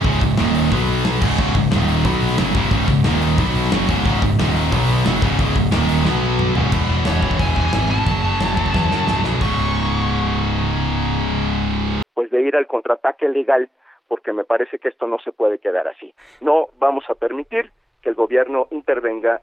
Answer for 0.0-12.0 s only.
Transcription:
<<
  \new Staff \with { instrumentName = "Lead electric guitar" } { \time 4/4 \key cis \minor \tempo 4 = 180 r1 | r1 | r1 | r1 |
r1 | r4 cis''4 gis''8. gis''8. a''8~ | a''2.~ a''8 r8 | cis'''1~ |
cis'''1 | }
  \new Staff \with { instrumentName = "Distorted electric guitar" } { \clef bass \time 4/4 \key cis \minor <cis, gis, cis>8 <cis, gis,>8 <dis, ais, dis>4 <b, fis b>4. <cis, gis, cis>8 | <cis, gis, cis>8 <cis, gis,>8 <dis, ais, dis>4 <b, fis b>4 <fis, cis fis>8 <cis, gis, cis>8 | <cis, gis, cis>8 <cis, gis,>8 <dis, ais, dis>4 <b, fis b>4 <fis, cis fis>8 <cis, gis, cis>8 | <cis, gis, cis>8 <cis, gis,>8 <dis, ais, dis>4 <b, fis b>4 <fis, cis fis>8 <cis, gis, cis>8 |
<cis, gis, cis>8 <cis, gis,>8 <dis, ais, dis>4 <b, fis b>4. <cis, gis, cis>8 | <e, b, e>8 <e, b, e>8 <e, b, e>8 <e, b, e>8 <e, b, e>8 <e, b, e>8 <e, b, e>8 <e, b, e>8 | <fis, cis fis>8 <fis, cis fis>8 <fis, cis fis>8 <fis, cis fis>8 <fis, cis fis>8 <fis, cis fis>8 <fis, cis fis>8 <fis, cis fis>8 | <cis, gis, cis>1~ |
<cis, gis, cis>1 | }
  \new Staff \with { instrumentName = "Distorted electric guitar" } { \clef bass \time 4/4 \key cis \minor <cis, gis, cis>8 <cis, gis,>8 <dis, ais, dis>4 <b, fis b>4. <cis, gis, cis>8 | <cis, gis, cis>8 <cis, gis,>8 <dis, ais, dis>4 <b, fis b>4 <fis, cis fis>8 <cis, gis, cis>8 | <cis, gis, cis>8 <cis, gis,>8 <dis, ais, dis>4 <b, fis b>4 <fis, cis fis>8 <cis, gis, cis>8 | <cis, gis, cis>8 <cis, gis,>8 <dis, ais, dis>4 <b, fis b>4 <fis, cis fis>8 <cis, gis, cis>8 |
<cis, gis, cis>8 <cis, gis,>8 <dis, ais, dis>4 <b, fis b>4. <cis, gis, cis>8 | <e, b, e>8 <e, b, e>8 <e, b, e>8 <e, b, e>8 <e, b, e>8 <e, b, e>8 <e, b, e>8 <e, b, e>8 | <fis, cis fis>8 <fis, cis fis>8 <fis, cis fis>8 <fis, cis fis>8 <fis, cis fis>8 <fis, cis fis>8 <fis, cis fis>8 <fis, cis fis>8 | <cis, gis, cis>1~ |
<cis, gis, cis>1 | }
  \new Staff \with { instrumentName = "Distorted electric guitar" } { \clef bass \time 4/4 \key cis \minor <cis, gis, cis>8 <cis, gis,>8 <dis, ais, dis>4 <b, fis b>4. <cis, gis, cis>8 | <cis, gis, cis>8 <cis, gis,>8 <dis, ais, dis>4 <b, fis b>4 <fis, cis fis>8 <cis, gis, cis>8 | <cis, gis, cis>8 <cis, gis,>8 <dis, ais, dis>4 <b, fis b>4 <fis, cis fis>8 <cis, gis, cis>8 | <cis, gis, cis>8 <cis, gis,>8 <dis, ais, dis>4 <b, fis b>4 <fis, cis fis>8 <cis, gis, cis>8 |
<cis, gis, cis>8 <cis, gis,>8 <dis, ais, dis>4 <b, fis b>4. <cis, gis, cis>8 | r1 | r1 | r1 |
r1 | }
  \new Staff \with { instrumentName = "Picked electric bass" } { \clef bass \time 4/4 \key cis \minor cis,,8 cis,,8 dis,,4 b,,4. cis,,8 | cis,,8 cis,,8 dis,,4 b,,4 fis,,8 cis,,8 | cis,,8 cis,,8 dis,,4 b,,4 fis,,8 cis,,8 | cis,,8 cis,,8 dis,,4 b,,4 fis,,8 cis,,8 |
cis,,8 cis,,8 dis,,4 b,,4. cis,,8 | e,,4 e,,8 e,,8 e,,4 gis,,4 | fis,,4 fis,,4 e,8 fis,8 cis,,8 b,,8 | cis,,1~ |
cis,,1 | }
  \new DrumStaff \with { instrumentName = "Drums" } \drummode { \time 4/4 <hho bd>8 <hho bd>8 <hho sn>8 hho8 <hho bd>8 hho8 <hho sn>8 <cymc bd>8 | bd8 <hho bd>8 <hho sn>8 hho8 <hho bd>8 hho16 sn16 <hho sn>8 <hho bd>8 | <hho bd>8 <hho bd sn>8 <hho sn>8 hho8 <hho bd>8 hho16 sn16 <hho sn>8 <hho bd>8 | <hho bd>8 <hho bd>8 <hho sn>8 hho8 <hho bd>8 hho8 <hho sn>8 <hho bd>8 |
<hho bd>8 <hho bd>8 <hho sn>8 hho8 sn4 toml8 tomfh8 | <cymc bd>4 <hho sn>8 bd16 bd16 <hho bd>8 bd8 <hho sn>4 | <hho bd>4 <hho sn>8 bd16 bd16 <bd sn>8 sn8 sn8 sn8 | <hho bd>4 r4 r4 r4 |
r4 r4 r4 r4 | }
>>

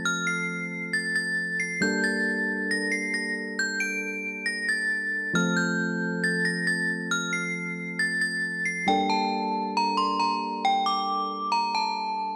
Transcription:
<<
  \new Staff \with { instrumentName = "Synth bell" } { \time 4/4 \key g \minor \tempo 4 = 136 f'''8 c''''4. a'''8 a'''4 c''''8 | g'''8 a'''4. bes'''8 c''''8 bes'''8 r8 | g'''8 d''''4. bes'''8 a'''4. | f'''8 g'''4. a'''8 bes'''8 a'''8 r8 |
f'''8 c''''4. a'''8 a'''4 c''''8 | g''8 a''4. bes''8 c'''8 bes''8 r8 | g''8 d'''4. bes''8 a''4. | }
  \new Staff \with { instrumentName = "Synth keys" } { \time 4/4 \key g \minor <f a c' a'>1 | <g bes d' a'>1~ | <g bes d' a'>1 | <f a c' a'>1~ |
<f a c' a'>1 | <g bes d' a'>1~ | <g bes d' a'>1 | }
>>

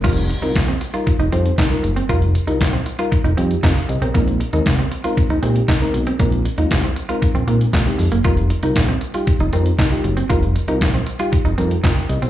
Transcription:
<<
  \new Staff \with { instrumentName = "Clean electric guitar" } { \time 4/4 \key f \minor \tempo 4 = 117 f'16 r8 ees'16 r16 c'16 r16 f'16 r16 ees'16 c'16 r16 ees'16 r8 c'16 | f'16 r8 ees'16 r16 c'16 r16 f'16 r16 ees'16 c'16 r16 ees'16 r8 c'16 | bes16 r8 ees'16 r16 c'16 r16 f'16 r16 ees'16 c'16 r16 ees'16 r8 c'16 | bes16 r8 ees'16 r16 c'16 r16 f'16 r16 c'16 bes16 r16 aes16 r8 bes16 |
f'16 r8 ees'16 r16 c'16 r16 f'16 r16 ees'16 c'16 r16 ees'16 r8 c'16 | f'16 r8 ees'16 r16 c'16 r16 f'16 r16 ees'16 c'16 r16 ees'16 r8 c'16 | }
  \new Staff \with { instrumentName = "FM electric piano" } { \time 4/4 \key f \minor << { r1 | r2. f''8 <g' ees''>16 bes'16~ | bes'16 r2. r8. | r1 |
r1 | r2. <bes' g''>8 <g' ees''>16 <ees' c''>16 | } \\ { <g ees' f' bes'>16 r8 <g ees' f' bes'>8 r8 <g ees' f' bes'>16 r8 <g ees' f' c''>16 r8 <g ees' f' bes'>16 r8 | <g ees' f' bes'>16 r8 <g ees' f' bes'>8 r8 <g ees' f' bes'>16 r8 <g ees' f' g'>16 r4 r16 | <aes c' ees' bes'>16 r8 <aes c' ees' bes'>8 r8 <aes c' ees' bes'>16 r8 <aes c' ees' g'>16 r8 <aes c' ees' bes'>16 r8 | <aes c' ees' bes'>16 r8 <aes c' ees' f'>8 r8 <aes c' ees' bes'>16 r8 <aes c' ees' bes'>16 r8 <aes c' ees' g'>16 r8 |
<g ees' f' bes'>16 r8 <g ees' f' bes'>8 r8 <g ees' f' g'>16 r8 <g ees' f' bes'>16 r8 <g ees' f' g'>16 r8 | <g ees' f' bes'>16 r8 <g ees' f' bes'>8 r8 <g ees' f' g'>16 r8 <g ees' f' bes'>16 r4 r16 | } >> }
  \new Staff \with { instrumentName = "Analog synth bass" } { \clef bass \time 4/4 \key f \minor f,,8. c,16 bes,,8 r8. f,,16 f,8 r8 ges,,8 | f,,8. c,16 bes,,8 r8. f,,16 f,8 f,16 r16 c,16 b,,16 | bes,,8. ees,16 c,8 r8. bes,,16 bes,8 r8 b,,8 | bes,,8. ees,16 c,8 r8. bes,,16 bes,8 bes,16 r16 f,16 ges,,16 |
f,,8. c,16 bes,,8 r8. f,,16 f,8 r8 ges,,8 | f,,8. c,16 bes,,8 r8. f,,16 f,8 f,16 r16 c,16 b,,16 | }
  \new DrumStaff \with { instrumentName = "Drums" } \drummode { \time 4/4 <cymc hh bd>16 hh16 hh16 hh16 <hc hh bd sn>16 hh16 hh16 hh16 <hh bd>16 hh16 hh16 hh16 <hc hh bd sn>16 hh16 hh16 hh16 | <hh bd>16 hh16 hh16 hh16 <hc hh bd sn>16 hh16 hh16 hh16 <hh bd>16 hh16 hh16 hh16 <hc hh bd sn>16 hh16 hh16 hh16 | <hh bd>16 hh16 hh16 hh16 <hc hh bd sn>16 hh16 hh16 hh16 <hh bd>16 hh16 hh16 hh16 <hc hh bd sn>16 hh16 hh16 hh16 | <hh bd>16 hh16 hh16 hh16 <hc hh bd sn>16 hh16 hh16 hh16 <hh bd>16 hh16 hh16 hh16 <hc hh bd sn>16 hh16 hho16 hh16 |
<hh bd>16 hh16 hh16 hh16 <hc hh bd sn>16 hh16 hh16 hh16 <hh bd>16 hh16 hh16 hh16 <hc hh bd sn>16 hh16 hh16 hh16 | <hh bd>16 hh16 hh16 hh16 <hc hh bd sn>16 hh16 hh16 hh16 <hh bd>16 hh16 hh16 hh16 <hc hh bd sn>16 hh16 hh16 hh16 | }
>>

